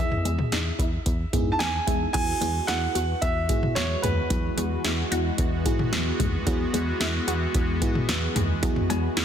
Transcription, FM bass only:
0.00 0.17 E2 loud
0.25 0.44 E2 loud
0.52 0.71 E2 loud
0.79 0.98 E2 loud
1.06 1.25 E2 loud
1.33 1.52 G#2 medium
1.60 1.79 E2 loud
1.87 2.06 E2 loud
2.14 2.33 E2 loud
2.41 2.60 E2 loud
2.68 2.87 E2 loud
2.95 3.14 E2 medium
3.22 3.51 E2 loud
3.49 3.68 G#2 medium
3.76 3.95 E2 loud
4.03 4.22 D#2 medium
4.30 4.49 E2 loud
4.57 4.76 E2 loud
4.84 5.03 E2 loud
5.12 5.31 E2 loud
5.38 5.67 E2 loud
5.66 5.85 G#2 medium
5.93 6.11 E2 loud
6.20 6.39 D#2 medium
6.47 6.66 E2 loud
6.73 6.92 E2 loud
7.00 7.19 E2 loud
7.28 7.47 E2 medium
7.55 7.83 E2 loud
7.82 8.01 G#2 medium
8.09 8.28 E2 loud
8.36 8.55 D#2 medium
8.63 8.82 E2 loud
8.90 9.09 E2 loud
9.17 9.24 E2 loud

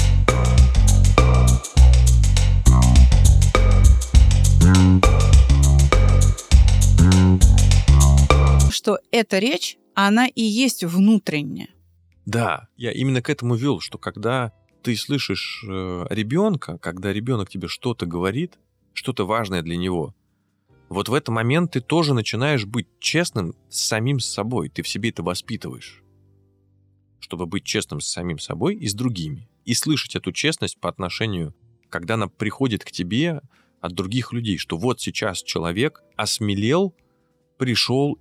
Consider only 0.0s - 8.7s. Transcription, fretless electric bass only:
0.00 0.20 F#1 loud
0.28 0.64 B1 loud
0.75 1.10 F#1 medium
1.18 1.53 B1 loud
1.77 2.23 B1 medium
2.23 2.58 F#1 loud
2.66 3.02 B1 loud
3.11 3.46 F#1 medium
3.55 3.91 F#1 medium
4.14 4.63 F#1 loud
4.61 4.95 F#2 loud
5.03 5.39 F#1 loud
5.49 5.84 C#2 medium
5.93 6.28 F#1 medium
6.52 7.00 F#1 medium
6.99 7.33 F#2 medium
7.41 7.77 F#1 loud
7.88 8.22 C#2 medium
8.30 8.66 C#2 medium

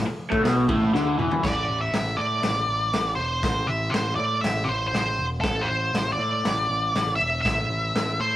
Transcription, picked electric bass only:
0.06 muted picked electric bass stroke soft
0.32 0.43 A2 loud
0.44 0.66 B1 loud
0.69 0.91 A1 medium
0.94 1.16 D2 medium
1.18 1.41 E2 loud
1.44 1.67 A1 medium
1.68 1.91 A1 medium
1.92 2.16 A1 medium
2.17 2.41 A2 medium
2.42 2.66 A1 medium
2.67 2.92 A1 medium
2.93 3.16 A1 medium
3.17 3.42 E1 medium
3.43 3.67 A1 medium
3.68 3.92 A1 medium
3.93 4.17 A1 medium
4.18 4.42 A2 medium
4.43 4.67 A1 loud
4.69 4.93 A1 medium
4.94 5.18 A1 medium
5.19 5.43 E1 medium
5.44 5.68 A1 medium
5.70 5.92 A1 medium
5.93 6.17 A1 medium
6.18 6.43 A2 medium
6.44 6.68 A1 medium
6.70 6.94 A1 medium
6.95 7.19 A1 loud
7.20 7.44 E1 medium
7.45 7.68 A1 medium
7.69 7.93 A1 medium
7.95 8.19 A1 medium
8.19 8.36 A2 medium

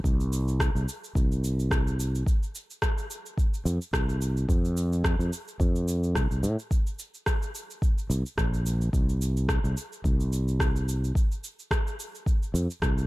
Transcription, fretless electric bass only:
0.04 0.70 C2 medium
0.75 0.85 C2 medium
1.15 2.22 C2 medium
3.65 3.78 F2 medium
3.93 4.45 C2 medium
4.49 5.15 F2 medium
5.19 5.29 F2 medium
5.60 6.15 F2 medium
6.15 6.27 C2 medium
6.31 6.45 C2 medium
6.43 6.55 A2 medium
8.10 8.22 C2 medium
8.37 8.89 A#1 medium
8.93 9.59 C2 medium
9.64 9.74 C2 medium
10.04 11.11 C2 medium
12.54 12.66 F2 medium
12.82 13.06 C2 medium

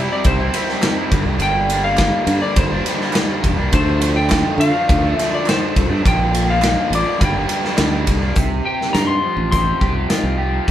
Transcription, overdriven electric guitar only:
0.00 0.39 C3 medium
0.00 0.13 G3 medium
0.00 0.11 C4 medium
0.10 0.41 G3 medium
0.10 0.39 C4 medium
0.10 0.38 E4 medium
0.39 0.53 G3 medium
0.39 0.54 C4 medium
0.39 0.55 E4 medium
0.53 0.82 C3 medium
0.53 0.71 G3 medium
0.53 0.69 C4 medium
0.53 0.68 E4 medium
0.69 0.84 G3 medium
0.69 0.85 C4 medium
0.69 0.86 E4 medium
0.83 1.10 C3 loud
0.83 1.00 G3 loud
0.83 0.99 C4 loud
0.83 0.98 E4 loud
0.99 1.12 G3 medium
0.99 1.11 C4 medium
0.99 1.10 E4 medium
1.12 1.39 G2 loud
1.12 1.39 D3 medium
1.12 1.29 G3 loud
1.12 1.27 A#3 loud
1.12 1.26 D4 medium
1.26 1.40 G3 medium
1.26 1.41 A#3 medium
1.26 1.42 D4 medium
1.40 1.97 G2 medium
1.40 1.68 D3 loud
1.40 1.69 G3 medium
1.40 1.70 A#3 medium
1.40 1.72 D4 loud
1.69 1.99 D3 medium
1.69 1.86 G3 medium
1.69 1.85 A#3 medium
1.69 1.84 D4 medium
1.85 1.99 G3 medium
1.85 2.00 A#3 medium
1.85 2.01 D4 medium
1.98 2.56 G2 loud
1.98 2.26 D3 medium
1.98 2.28 G3 loud
1.98 2.29 A#3 loud
1.98 2.31 D4 loud
2.27 2.71 D3 medium
2.27 2.44 G3 medium
2.27 2.42 A#3 medium
2.27 2.41 D4 medium
2.41 2.73 G3 medium
2.41 2.71 A#3 medium
2.41 2.71 D4 medium
2.71 2.85 G3 medium
2.71 2.86 A#3 medium
2.71 2.88 D4 medium
2.86 3.13 D3 medium
2.86 3.01 G3 medium
2.86 3.00 A#3 medium
2.86 2.99 D4 medium
2.99 3.14 G3 medium
2.99 3.15 A#3 medium
2.99 3.16 D4 medium
3.13 3.57 G2 medium
3.13 3.58 D3 loud
3.13 3.30 G3 loud
3.13 3.29 A#3 loud
3.13 3.27 D4 loud
3.28 3.58 G3 medium
3.28 3.57 A#3 medium
3.28 3.56 D4 medium
3.56 3.71 G3 medium
3.56 3.71 A#3 medium
3.56 3.73 D4 medium
3.70 3.99 D3 medium
3.70 4.00 F3 loud
3.70 4.01 A3 medium
3.70 4.03 D4 medium
4.00 4.27 D3 medium
4.00 4.17 F3 medium
4.00 4.15 A3 medium
4.00 4.15 D4 medium
4.16 4.29 F3 medium
4.16 4.30 A3 medium
4.16 4.31 D4 medium
4.29 4.57 D3 loud
4.29 4.58 F3 loud
4.29 4.59 A3 loud
4.29 4.61 D4 loud
4.58 5.02 D3 medium
4.58 4.75 F3 medium
4.58 4.73 A3 medium
4.58 4.72 D4 medium
4.73 5.04 F3 medium
4.73 5.02 A3 medium
4.73 5.00 D4 medium
5.01 5.17 F3 medium
5.01 5.17 A3 medium
5.01 5.18 D4 medium
5.17 5.43 D3 medium
5.17 5.31 F3 medium
5.17 5.30 A3 medium
5.17 5.28 D4 medium
5.30 5.45 F3 medium
5.30 5.45 A3 medium
5.30 5.47 D4 medium
5.45 5.89 D3 loud
5.45 5.62 F3 loud
5.45 5.61 A3 loud
5.45 5.59 D4 loud
5.60 5.91 F3 medium
5.60 5.89 A3 medium
5.60 5.88 D4 medium
5.89 6.03 F3 medium
5.89 6.03 A3 medium
5.89 6.02 D4 medium
6.02 6.59 A#2 medium
6.02 6.31 D3 loud
6.02 6.32 F3 medium
6.02 6.33 A#3 medium
6.02 6.33 D4 loud
6.32 6.60 D3 medium
6.32 6.49 F3 medium
6.32 6.48 A#3 medium
6.32 6.46 D4 medium
6.47 6.62 F3 medium
6.47 6.62 A#3 medium
6.47 6.63 D4 medium
6.61 7.17 A#2 medium
6.61 6.90 D3 medium
6.61 6.91 F3 loud
6.61 6.92 A#3 medium
6.61 6.93 D4 loud
6.91 7.18 D3 medium
6.91 7.06 F3 medium
6.91 7.05 A#3 medium
6.91 7.03 D4 medium
7.04 7.19 F3 medium
7.04 7.18 A#3 medium
7.04 7.17 D4 medium
7.18 7.62 G2 medium
7.18 7.45 D3 loud
7.18 7.35 G3 loud
7.18 7.33 A#3 medium
7.18 7.32 D4 loud
7.33 7.46 G3 medium
7.33 7.47 A#3 medium
7.33 7.48 D4 medium
7.46 7.76 D3 medium
7.46 7.64 G3 medium
7.46 7.63 A#3 medium
7.46 7.61 D4 medium
7.63 7.77 G3 medium
7.63 7.77 A#3 medium
7.63 7.78 D4 medium
7.76 8.20 G2 loud
7.76 8.21 D3 loud
7.76 7.93 G3 loud
7.76 7.92 A#3 loud
7.76 7.90 D4 loud
7.91 8.22 G3 medium
7.91 8.20 A#3 medium
7.91 8.19 D4 medium
8.20 8.35 G3 medium
8.20 8.34 A#3 medium
8.20 8.33 D4 medium
8.36 9.80 C3 medium
8.65 9.80 G4 medium
8.95 10.08 F4 medium
9.23 10.68 F3 medium
9.52 10.71 C4 medium
9.81 10.37 G4 medium
10.10 10.71 F4 medium
10.38 10.71 G4 medium
10.67 10.71 C3 medium

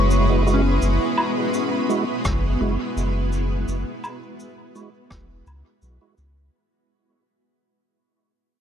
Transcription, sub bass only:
0.00 0.79 F#1 loud
0.82 0.99 F#1 loud
2.25 2.57 F#1 medium
2.61 2.77 F#1 loud
2.97 3.65 F#1 medium
3.68 3.85 F#1 loud
5.11 5.43 E1 medium
5.47 5.63 C#2 loud
5.82 5.99 B1 medium
6.18 6.50 C#2 medium

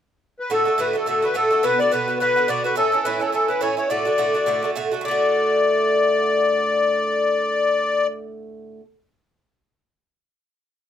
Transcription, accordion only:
0.40 0.51 B4 medium
0.52 0.80 A4 medium
0.80 0.96 B4 medium
0.96 1.07 A4 medium
1.08 1.24 A4 medium
1.24 1.36 B4 medium
1.36 1.64 A4 medium
1.63 1.80 B4 medium
1.79 1.92 D5 loud
1.91 2.19 B4 medium
2.20 2.49 B4 medium
2.48 2.63 D5 medium
2.64 2.76 B4 medium
2.77 3.06 A4 medium
3.04 3.21 B4 medium
3.20 3.31 A4 medium
3.32 3.49 A4 medium
3.48 3.61 B4 medium
3.60 3.75 C#5 medium
3.77 3.90 C#5 medium
3.89 4.71 D5 medium
5.04 8.07 D5 medium

